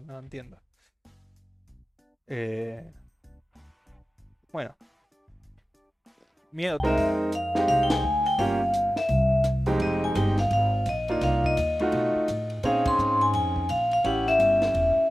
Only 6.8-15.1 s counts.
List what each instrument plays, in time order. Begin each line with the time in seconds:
Already playing: upright bass C2
6.83 grand piano G#3 C4 D#4 A#4, vibraphone E5, open hi-hat
6.97 upright bass F2, open hi-hat
7.32 vibraphone F5, closed hi-hat
7.55 grand piano G#3 C4 D#4 G4, snare
7.68 upright bass C2, vibraphone F5, open hi-hat
7.83 vibraphone G5
7.90 vibraphone G#5, snare, ride
8.03 upright bass D2
8.26 vibraphone G5, open hi-hat
8.38 upright bass G1, grand piano A#3 C#4 F4 G4, vibraphone F5, open hi-hat
8.74 closed hi-hat
8.96 vibraphone E5, muted upright bass stroke, snare
9.09 upright bass C2, open hi-hat
9.44 cross-stick, closed hi-hat
9.66 grand piano F2 G#3 C4 D#4 G4, open hi-hat
9.79 upright bass F1, vibraphone D#5, ride
10.04 vibraphone G#5
10.15 upright bass G1, grand piano G#3 C4 D#4 G4, vibraphone G5, hi-hat pedal, ride
10.38 vibraphone F5, snare, ride
10.50 upright bass G#1, vibraphone F5, ride
10.86 upright bass A#1, vibraphone D#5, hi-hat pedal, ride
11.08 grand piano A#3 D4 D#4 F4, vibraphone D#5, ride
11.21 upright bass C2, vibraphone F5, snare, ride
11.44 vibraphone D#5, kick
11.57 upright bass D#2, hi-hat pedal, ride
11.79 grand piano A3 D#4 F4 F#4, ride
11.92 upright bass B2, ride
12.15 muted upright bass stroke
12.28 upright bass A2, hi-hat pedal, ride
12.50 ride
12.63 upright bass A#2, grand piano C4 C#4 D#4 G#4, vibraphone F5, ride
12.85 vibraphone C6, kick, ride
12.98 upright bass G#2, hi-hat pedal
13.21 vibraphone G#5, ride
13.33 upright bass F2, vibraphone G#5, ride
13.56 kick
13.69 upright bass A#1, vibraphone F5, hi-hat pedal, ride
13.91 vibraphone F5, ride
14.04 upright bass A1, grand piano C#4 E4 G4, vibraphone F#5, ride
14.27 vibraphone E5, snare
14.39 upright bass G1, hi-hat pedal, ride
14.62 snare, ride
14.74 upright bass E1, ride
14.97 muted upright bass stroke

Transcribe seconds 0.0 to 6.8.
no entiendo. Eh, bueno. Miedo